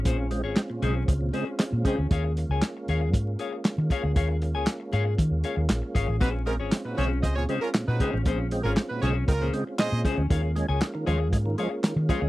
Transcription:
<<
  \new Staff \with { instrumentName = "Clean electric guitar" } { \time 4/4 \key bes \dorian \tempo 4 = 117 <des' aes' c''>8 r16 <des' aes' des''>16 r8 <des' aes' c''>8 r8 <des' aes' c''>16 r8. <des' aes' c''>8 | <aes' des'' f''>8 r16 <aes' des'' aes''>16 r8 <aes' des'' f''>8 r8 <aes' des'' f''>16 r8. <aes' des'' f''>8 | <aes' des'' f''>8 r16 <aes' des'' aes''>16 r8 <aes' des'' f''>8 r8 <aes' des'' f''>16 r8. <aes' des'' f''>8 | <des' aes' c''>8 r16 <des' aes' des''>16 r8 <des' aes' c''>8 r8 <des' aes' c''>16 r8. <des' aes' c''>8 |
<des' aes' c''>8 r16 <des' aes' des''>16 r8 <des' aes' c''>8 r16 <des' aes' c''>8 r8. <des' aes' c''>8 | <aes' des'' f''>8 r16 <aes' des'' aes''>16 r8 <aes' des'' f''>8 r8 <aes' des'' f''>16 r8. <aes' des'' f''>8 | }
  \new Staff \with { instrumentName = "Horn section" } { \time 4/4 \key bes \dorian r1 | r1 | r1 | <ees' ges' ces''>16 r16 <des' f' bes'>16 r8 <ees' ges' ces''>16 <f' aes' des''>16 r16 <aes' c'' ees''>16 <f' aes' des''>16 r16 <des' f' bes'>16 r16 <ees' ges' ces''>8 r16 |
r8. <des' f' bes'>16 r16 <ees' ges' ces''>16 <f' aes' des''>16 r16 <des' f' bes'>8 r8 <aes' c'' ees''>8 r8 | r1 | }
  \new Staff \with { instrumentName = "Tonewheel organ" } { \time 4/4 \key bes \dorian <aes des' f'>1~ | <aes des' f'>1~ | <aes des' f'>1~ | <aes des' f'>1~ |
<aes des' f'>1 | <aes des' f'>1 | }
  \new Staff \with { instrumentName = "Tonewheel organ" } { \time 4/4 \key bes \dorian c'1 | bes1~ | bes1 | c'1~ |
c'1 | bes1 | }
  \new Staff \with { instrumentName = "Tonewheel organ" } { \clef bass \time 4/4 \key bes \dorian bes,16 r16 <aes c'>16 r16 <aes c'>16 bes,16 <des aes c'>16 r16 <aes c'>16 bes,16 <des aes c'>16 r16 <aes c'>16 bes,16 <des aes c'>16 r16 | r1 | r1 | bes,16 r16 <aes c'>16 r16 <aes c'>16 bes,16 <des aes c'>16 r16 <aes c'>16 bes,16 <des aes c'>16 r16 bes,16 r16 <des aes c'>16 <aes c'>16 |
bes,16 r16 <aes c'>16 r16 <aes c'>16 bes,16 <des aes c'>16 r16 <aes c'>16 bes,16 <des aes c'>16 r16 bes,16 r16 <des aes c'>16 <aes c'>16 | ees16 r16 <aes des'>16 r16 <aes des'>16 ees16 <f aes des'>16 r16 <aes des'>16 ees16 <f aes des'>16 r16 ees16 r16 <f aes des'>16 <aes des'>16 | }
  \new Staff \with { instrumentName = "Fingered electric bass" } { \clef bass \time 4/4 \key bes \dorian bes,,8. aes,,16 r8 ces,8 des,8 r8. bes,16 r16 d,16 | ees,8. des,16 r8 ees,8 aes,8 r8. ees16 r16 d,16 | ees,8. des,16 r8 aes,8 ees16 ees,16 r16 ees,16 bes,,16 r16 aes,,16 a,,16 | bes,,8. aes,,16 r8 ces,8 des,8 r8. bes,16 r16 a,,16 |
bes,,8. aes,,16 r8 ces,8 des,8 r8. bes,16 r16 d,16 | ees,8. des,16 r8 ees,8 aes,8 r8. ees16 r16 d,16 | }
  \new DrumStaff \with { instrumentName = "Drums" } \drummode { \time 4/4 <hh bd>8 hh8 <hc hh sn>8 hh8 <hh bd>8 hh8 <hc hh sn>8 <hh bd>8 | <hh bd>8 hh8 <hc hh sn>8 hh8 <hh bd>8 hh8 <hc hh sn>8 <hh bd>8 | <hh bd>8 hh8 <hc hh sn>8 hh8 <hh bd>8 hh8 <hc hh sn>8 <hh bd>8 | <hh bd>8 hh8 <hc hh sn>8 hh8 <hh bd>8 hh8 <hc hh sn>8 <hh bd>8 |
<hh bd>8 hh8 <hc hh sn>8 hh8 <hh bd>8 hh8 <hc hh sn>8 <hh bd>8 | <hh bd>8 hh8 <hc hh sn>8 hh8 <hh bd>8 hh8 <hc hh sn>8 <hh bd>8 | }
>>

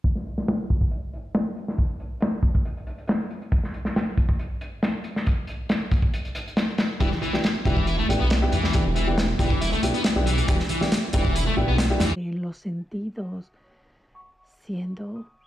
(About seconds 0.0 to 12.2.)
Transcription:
<<
  \new Staff \with { instrumentName = "Grand piano" } { \time 4/4 \key e \minor \tempo 4 = 138 r1 | r1 | r1 | r1 |
<b d' e' g'>16 r8 <b d' e' g'>16 r8 <b d' e' g'>16 r8. <b d' e' g'>16 r8 <b d' e' g'>16 r8 | <b d' e' g'>16 r8 <b d' e' g'>16 r8 <b d' e' g'>16 r8. <b d' e' g'>16 r8 <b d' e' g'>16 r8 | <b d' e' g'>16 r8 <b d' e' g'>16 r8 <b d' e' g'>16 r8. <b d' e' g'>16 r8 <b d' e' g'>16 r8 | }
  \new Staff \with { instrumentName = "Distorted electric guitar" } { \clef bass \time 4/4 \key e \minor r1 | r1 | r1 | r1 |
e16 r16 e16 r8. e8 e'16 a16 r16 b16 r8 e8 | e16 r16 e16 r8. e8 e'16 a16 r16 b16 r8 e8 | e16 r16 e16 r8. e8 e'16 a16 r16 b16 r8 e8 | }
  \new Staff \with { instrumentName = "Detuned saw bass" } { \clef bass \time 4/4 \key e \minor r1 | r1 | r1 | r1 |
e,,16 r4 r16 e,,8. r16 a,,16 b,,8 r16 e,16 r16 | e,,16 e,,4 r16 e,,16 r16 e,,16 r16 b,,16 r8 b,,8 r16 | e,,16 r4 r16 e,,8. r16 a,,16 b,,8 r16 e,16 r16 | }
  \new DrumStaff \with { instrumentName = "Drums" } \drummode { \time 4/4 <hh bd>16 sn16 hh16 sn16 <hh sn>8 <hh bd>16 bd16 hh8 hh8 <hh sn>8 hh16 sn16 | <hh bd>8 hh8 <hh sn>8 <hh bd>16 bd16 hh16 hh16 hh16 hh16 <hh sn>8 hh16 hh16 | <hh bd>16 sn16 hh16 sn16 <hh sn>8 <hh bd>16 bd16 hh8 hh8 <hh sn>8 hh16 sn16 | <hh bd>8 hh8 <hh sn>8 <hh bd>16 bd16 hh16 hh16 hh16 hh16 <hh sn>8 <hh sn>8 |
<hh bd>16 sn16 hh16 sn16 <hh sn>8 <hh bd>16 bd16 hh8 hh8 <hh sn>8 hh16 sn16 | <hh bd>8 hh8 <hh sn>8 <hh bd>16 bd16 hh16 hh16 hh16 hh16 <hh sn>8 hh16 hh16 | <hh bd>16 sn16 hh16 sn16 <hh sn>8 <hh bd>16 bd16 hh4 <hh sn>8 <hh sn>8 | }
>>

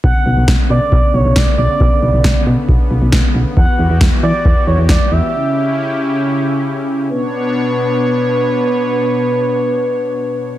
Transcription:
<<
  \new Staff \with { instrumentName = "Analog synth lead" } { \time 4/4 \key b \minor \tempo 4 = 136 fis''4 r8 d''4 cis''8 d''8 d''8~ | d''4. r2 r8 | fis''4 r8 d''4 cis''8 d''8 e''8~ | e''4. r2 r8 |
b'1~ | b'1 | }
  \new Staff \with { instrumentName = "Analog synth pad" } { \time 4/4 \key b \minor << { <d b>1~ | <d b>1 | <e fis'>1 | <cis cis' e'>1 |
<b, b d' cis''>1~ | <b, b d' cis''>1 | } \\ { cis1~ | cis1 | g'1~ | g'1 |
r1 | r1 | } >> }
  \new Staff \with { instrumentName = "FM bass" } { \clef bass \time 4/4 \key b \minor b,,16 r16 b,,16 b,,16 b,,16 r16 b,16 r16 b,,16 r16 b,,16 b,,16 b,,16 r16 b,,16 r16 | b,,16 r16 b,,16 b,,16 b,,16 r16 b,16 r16 b,,16 r16 b,,16 b,,16 b,,16 r16 b,,16 r16 | e,16 r16 e,16 e,16 e,16 r16 e16 r16 e,16 r16 e,16 e,16 e,16 r16 e,16 r16 | r1 |
r1 | r1 | }
  \new DrumStaff \with { instrumentName = "Drums" } \drummode { \time 4/4 bd4 <bd sn>4 bd4 <bd sn>4 | bd4 <bd sn>4 bd4 <bd sn>4 | bd4 <bd sn>4 bd4 <bd sn>4 | r4 r4 r4 r4 |
r4 r4 r4 r4 | r4 r4 r4 r4 | }
>>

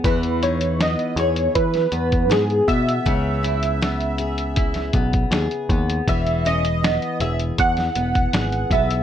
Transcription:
<<
  \new Staff \with { instrumentName = "Synth keys" } { \time 4/4 \key e \major \tempo 4 = 80 b'8 cis''8 dis''8 cis''8 b'4 gis'8 e''8~ | e''2~ e''8 r4. | e''8 dis''4 e''8 fis''4. e''8 | }
  \new Staff \with { instrumentName = "Nylon-string guitar" } { \time 4/4 \key e \major e8 dis'8 b8 gis'4 b8 gis'8 b8 | cis8 e'8 b8 gis'8 e'8 b8 gis'8 b8 | e8 cis'16 r16 b8 gis'4 b8 gis'8 b8 | }
  \new Staff \with { instrumentName = "Picked electric bass" } { \clef bass \time 4/4 \key e \major e,4~ e,16 r16 e,8 e8 e,8 gis,8 b,8 | cis,2~ cis,8 b,,8 dis,16 r16 dis,8 | e,,4~ e,,16 r16 e,,8 e,8 e,,8 gis,,8 b,,8 | }
  \new DrumStaff \with { instrumentName = "Drums" } \drummode { \time 4/4 <hh bd>16 hh16 hh16 hh16 <hh sn>16 hh16 hh16 hh16 <hh bd>16 <hh sn>16 hh16 <hh bd>16 <hh sn>16 hh16 <hh bd>16 hh16 | <hh bd>8 hh16 hh16 <hh sn>16 hh16 hh16 hh16 <hh bd>16 <hh sn>16 <hh bd>16 <hh bd>16 <hh sn>16 hh16 <hh bd>16 hh16 | <hh bd>16 hh16 hh16 hh16 <hh sn>16 hh16 hh16 hh16 <hh bd>16 <hh sn>16 hh16 <hh bd>16 <hh sn>16 hh16 <hh bd>16 hh16 | }
>>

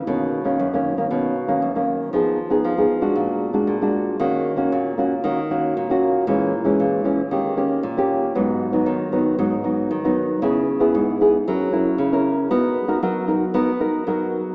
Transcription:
\new Staff \with { instrumentName = "Nylon-string guitar" } { \time 4/4 \key ees \minor \tempo 4 = 116 << { <dis ais cis'>8. <dis ais cis'>8 <dis ais cis'>8 <dis ais cis'>16 <dis ais cis'>8 r16 <dis ais cis'>8 <dis ais cis'>8. | <ces' ees' aes'>8 r16 <ces' ees' aes'>8 <ces' ees' aes'>8 <aes d' ges'>4 <aes d' fis'>8 <aes d' fis'>8. | <bes des' ges'>8. <bes des' ges'>8. <bes des' ges'>16 r16 <bes des' ges'>16 r16 <bes des' ges'>8. <bes des' ges'>8. | <fes aes des'>8 r16 <fes aes des'>8. <fes aes des'>16 r16 <bes des' g'>8 <bes des' g'>8 r16 <bes des' g'>8. |
<ges ces' ees'>8. <ges ces' ees'>8. <ges ces' ees'>8 <ges ces' ees'>16 r16 <ges ces' ees'>8. <ges ces' ees'>8. | <ces' fes' aes'>8 r16 <ces' fes' aes'>8. <ces' fes' aes'>16 r16 <des' fes' bes'>8 <des' fes' bes'>8. <des' fes' bes'>8. | <dis' fis' ais'>8. <dis' fis' ais'>16 <dis' fis' ais'>8 <dis' fis' ais'>16 r16 <dis' fis' ais'>16 r16 <dis' fis' ais'>8 <dis' fis' ais'>8. r16 | } \\ { b,4 fis,4 b,4 fis,4 | f4 f4 bes,4 bes,4 | ees4 bes,4 ees4 bes,4 | bes,4 bes,4 ees4 bes,4 |
aes,4 ees4 aes,4 ees4 | des4 aes,4 ges4 des4 | b4 fis4 b4 fis4 | } >> }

